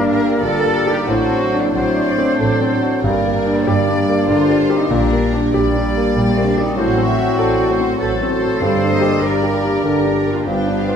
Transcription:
Already playing: G1 G2 G3 A#3 D4 G4 A#4
0.00 D4
0.09 G3 A#4 D5
0.20 A#3
0.41 G1 D3 G3 F4 A4 A#4 D5
0.63 A#3
0.75 G3 A#4 D5
0.86 G4
0.92 D#4 G4
1.07 A1 A2 F#3 C4 D4 F#4 A4 C5 D5
1.31 C4
1.41 F#3 C5 D5
1.52 D4
1.59 A#3 D4
1.73 A1 F#3 A3 D4 F#4 C5 D5
1.96 D4
2.06 F#3 C5 D5
2.18 C4
2.38 A1 F#3 A3 A4 C5 D5
2.61 C4
2.72 F#3 C5 D5
2.82 F#4
3.03 G1 G2 G3 A#3 D4 G4 A#4 D5
3.25 A#3
3.35 G3 A#4 D5
3.46 D4
3.66 G1 G3 G4 A#4 D5
3.88 D4
3.98 G3 A#4 D5
4.09 A#3
4.28 G1 D3 G3 D4 F4 A#4 C5 D5
4.49 A#3
4.59 G3 A#4 D5
4.70 G4
4.75 C4 D#4
4.90 A#1 A#2 G3 A#3 D4 G4 A#4 D5
5.12 A#3
5.22 G3 G4 D5
5.33 D4
5.38 G3 A#3
5.54 A#1 G3 A#3 G4 D5
5.76 D4
5.86 G3 G4 D5
5.97 A#3
6.16 A#1 G3 G4 D5
6.33 A3 C4
6.37 A#3
6.47 G3 A#3 D4 G4 D5
6.58 G4
6.63 C4 D#4
6.76 A1 A2 F#3 C4 F#4 A4 C5
6.97 C4
7.07 F#3 A3 A4 C5 E5
7.18 F#4
7.37 A1 F#3 F#4 A4 C5 D5
7.59 F#4
7.68 F#3 A3 A4 C5
7.80 C4
7.98 A1 F#3 A3 F#4 A4 B4 C5
8.22 C4
8.30 F#3 A3 A4 C5
8.42 A4
8.61 G1 G2 G3 D4 G4 A4 A#4 C5 D5
8.83 D4
8.92 G3 A#3 A#4 D5 D#5
9.01 G4
9.22 G1 G3 G4 A#4 D5
9.43 G4
9.53 G3 A#3 A#4 D5
9.64 D4
9.84 G1 D3 G3 G4 A#4 D5
10.05 D4
10.16 G3 A#3 A#4 D5
10.26 A#4
10.32 D4 F4
10.47 G1 G2 F3 B3 D4 F4 G4 B4 G5
10.67 D4
10.81 B3 F4 F5
10.88 F4 B4

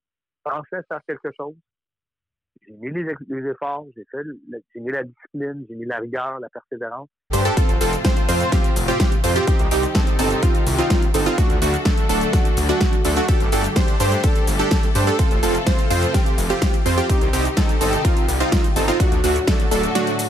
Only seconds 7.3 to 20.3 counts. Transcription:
Already playing: A2 D3 G3 D4 G4, sub drop
7.33 G2 D4 G4 C5, open hi-hat, shaker
7.45 D4 G4 A4, closed hi-hat, shaker
7.57 A2 C3 F3 C4 F4 A4, kick, closed hi-hat, shaker
7.69 F1, closed hi-hat, shaker
7.81 F1 C4 F4 A4, open hi-hat, shaker
7.93 closed hi-hat, shaker
8.05 C4 F4 C5, kick, snare, closed hi-hat, shaker
8.17 closed hi-hat, shaker
8.28 F2 C4 F4 C5, open hi-hat, shaker
8.40 closed hi-hat, shaker
8.52 C4 F4 G4, kick, snare, closed hi-hat, shaker
8.64 closed hi-hat, shaker
8.76 F1, open hi-hat, shaker
8.88 C4 F4 G4, closed hi-hat, shaker
9.00 C4 F4 G4, kick, snare, closed hi-hat, shaker
9.12 closed hi-hat, shaker
9.24 F2 C4 F4 C5, open hi-hat, shaker
9.36 C4 F4 G4, closed hi-hat, shaker
9.47 D#3 G3 C4 D#4 G4, kick, closed hi-hat, shaker
9.59 C2, closed hi-hat, shaker
9.71 C2 C4 D#4 G4, open hi-hat, shaker
9.83 closed hi-hat, shaker
9.95 C4 D#4 A4, kick, snare, closed hi-hat, shaker
10.07 closed hi-hat, shaker
10.19 G1 C4 D#4 A4, open hi-hat, shaker
10.31 closed hi-hat, shaker
10.43 C4 D#4 F4, kick, closed hi-hat, shaker
10.55 closed hi-hat, shaker
10.67 C2, open hi-hat, shaker
10.78 C4 D#4 F4, closed hi-hat, shaker
10.90 C4 D#4 F4, kick, snare, closed hi-hat, shaker
11.02 closed hi-hat, shaker
11.14 G1 C4 D#4 A4, open hi-hat, shaker
11.26 C4 D#4 F4, closed hi-hat, shaker
11.38 D3 F#3 A3 D4 F#4 A4, kick, closed hi-hat, shaker
11.50 D2, closed hi-hat, shaker
11.62 D2 A3 D4 F#4, open hi-hat, shaker
11.74 closed hi-hat, shaker
11.85 A3 D4 A4, kick, snare, closed hi-hat, shaker
11.97 closed hi-hat, shaker
12.09 D1 A3 D4 A4, open hi-hat, shaker
12.21 closed hi-hat, shaker
12.33 A3 D4 F#4, kick, snare, closed hi-hat, shaker
12.45 closed hi-hat, shaker
12.57 D2, open hi-hat, shaker
12.69 A3 D4 F#4, closed hi-hat, shaker
12.81 A3 F#4, kick, snare, closed hi-hat, shaker
12.93 closed hi-hat, shaker
13.05 D2 A3 D4 A4, open hi-hat, shaker
13.16 A3 D4 F#4, closed hi-hat, shaker
13.28 D3 G3 D4 G4 A4, kick, closed hi-hat, ride, shaker
13.40 G1, closed hi-hat, shaker
13.52 G1 D4 G4 A4, open hi-hat, shaker
13.64 closed hi-hat, shaker
13.76 D4 G4 C5, kick, snare, closed hi-hat, ride, shaker
13.88 closed hi-hat, shaker
14.00 G2 D4 G4 C5, open hi-hat, shaker
14.12 closed hi-hat, shaker
14.24 G4 A4, kick, closed hi-hat, ride, shaker
14.35 closed hi-hat, shaker
14.47 G1, open hi-hat, shaker
14.59 D4 G4 A4, closed hi-hat, shaker
14.71 D4 G4 A4, kick, snare, closed hi-hat, ride, shaker
14.83 closed hi-hat, shaker
14.95 G2 D4 G4 C5, open hi-hat, shaker
15.07 D4 G4 A4, closed hi-hat, shaker
15.19 C3 F3 C4 F4 A4, kick, closed hi-hat, ride, shaker
15.31 F1, closed hi-hat, shaker
15.43 F1 C4 F4 A4, open hi-hat, shaker
15.55 closed hi-hat, shaker
15.66 C4 F4 C5, kick, snare, closed hi-hat, ride, shaker
15.79 closed hi-hat, shaker
15.90 F2 C4 F4 C5, open hi-hat, shaker
16.02 closed hi-hat, shaker
16.14 C4 F4 G4, kick, snare, closed hi-hat, ride, shaker
16.26 closed hi-hat, shaker
16.38 F1, open hi-hat, shaker
16.50 C4 F4 G4, closed hi-hat, shaker
16.62 C4 F4 G4, kick, snare, closed hi-hat, ride, shaker
16.74 closed hi-hat, shaker
16.86 F2 C4 F4 C5, open hi-hat, shaker
16.98 C4 F4 G4, closed hi-hat, shaker
17.09 C3 D#3 G3 C4 D#4 G4, kick, closed hi-hat, ride, shaker
17.21 C2, closed hi-hat, shaker
17.33 C2 C4 D#4 G4, open hi-hat, shaker
17.45 closed hi-hat, shaker
17.57 C4 D#4 A4, kick, snare, closed hi-hat, ride, shaker
17.69 closed hi-hat, shaker
17.81 G1 C4 D#4 A4, open hi-hat, shaker
17.93 closed hi-hat, shaker
18.05 C4 D#4 F4, kick, closed hi-hat, ride, shaker
18.17 closed hi-hat, shaker
18.28 C2, open hi-hat, shaker
18.40 C4 D#4 F4, closed hi-hat, shaker
18.52 C4 F4, kick, snare, closed hi-hat, ride, shaker
18.64 closed hi-hat, shaker
18.76 G1 C4 D#4 A4, open hi-hat, shaker
18.88 C4 D#4 F4, closed hi-hat, shaker
19.00 A2 D3 F#3 A3 D4 F#4, kick, closed hi-hat, ride, shaker
19.12 D2, closed hi-hat, shaker
19.24 D2 A3 D4 F#4, open hi-hat, shaker
19.36 closed hi-hat, shaker
19.47 A3 D4 A4, kick, snare, closed hi-hat, ride, shaker
19.60 closed hi-hat, shaker
19.71 D1 A3 D4 A4, open hi-hat, shaker
19.83 closed hi-hat, shaker
19.95 A3 D4 F#4, snare, closed hi-hat, ride, shaker
20.07 closed hi-hat, shaker
20.19 open hi-hat, shaker

